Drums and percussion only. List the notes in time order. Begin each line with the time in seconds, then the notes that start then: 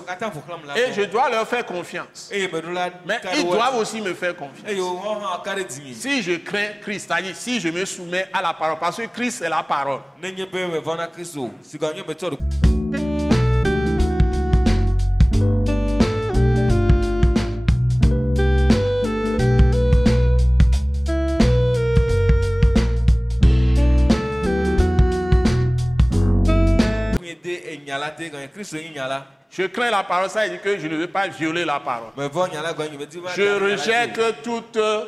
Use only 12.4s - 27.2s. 12.51 closed hi-hat
12.64 kick, closed hi-hat
12.97 closed hi-hat
13.19 closed hi-hat
13.31 snare, closed hi-hat
13.53 closed hi-hat
13.65 closed hi-hat
13.86 closed hi-hat
14.00 closed hi-hat
14.20 kick
14.33 closed hi-hat
14.53 kick, closed hi-hat
14.66 snare, closed hi-hat
14.87 closed hi-hat
14.99 closed hi-hat
15.20 kick, closed hi-hat
15.33 closed hi-hat
15.66 closed hi-hat
15.88 closed hi-hat
16.00 snare, closed hi-hat
16.22 closed hi-hat
16.34 closed hi-hat
16.56 closed hi-hat
16.70 closed hi-hat
16.90 kick
17.02 closed hi-hat
17.23 kick, closed hi-hat
17.36 snare, closed hi-hat
17.68 kick, closed hi-hat
17.90 closed hi-hat
18.03 kick, closed hi-hat
18.36 closed hi-hat
18.58 closed hi-hat
18.70 snare, closed hi-hat
19.04 closed hi-hat
19.25 closed hi-hat
19.39 closed hi-hat
19.58 kick, closed hi-hat
19.72 closed hi-hat
19.93 kick, closed hi-hat
20.06 snare, closed hi-hat
20.39 closed hi-hat
20.60 kick, closed hi-hat
20.73 closed hi-hat
20.94 closed hi-hat
21.06 closed hi-hat
21.28 closed hi-hat
21.40 snare, closed hi-hat
21.74 closed hi-hat
21.95 kick, closed hi-hat
22.09 closed hi-hat
22.29 kick
22.42 closed hi-hat
22.63 kick, closed hi-hat
22.76 snare, closed hi-hat
22.96 closed hi-hat
23.08 kick, closed hi-hat
23.30 closed hi-hat
23.43 kick, crash
23.76 closed hi-hat
23.98 closed hi-hat
24.10 snare, closed hi-hat
24.32 closed hi-hat
24.43 closed hi-hat
24.65 closed hi-hat
24.78 closed hi-hat
24.99 kick
25.12 closed hi-hat
25.32 kick, closed hi-hat
25.45 snare, closed hi-hat
25.78 closed hi-hat
26.00 kick, closed hi-hat
26.12 closed hi-hat
26.45 closed hi-hat
26.67 closed hi-hat
26.79 snare, closed hi-hat
27.13 closed hi-hat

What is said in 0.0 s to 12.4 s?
Et je dois leur faire confiance. la Mais ils doivent aussi me faire confiance. dzinye Si je crains Christ, c'est-à-dire si je me soumets à la parole, parce que Christ est la parole.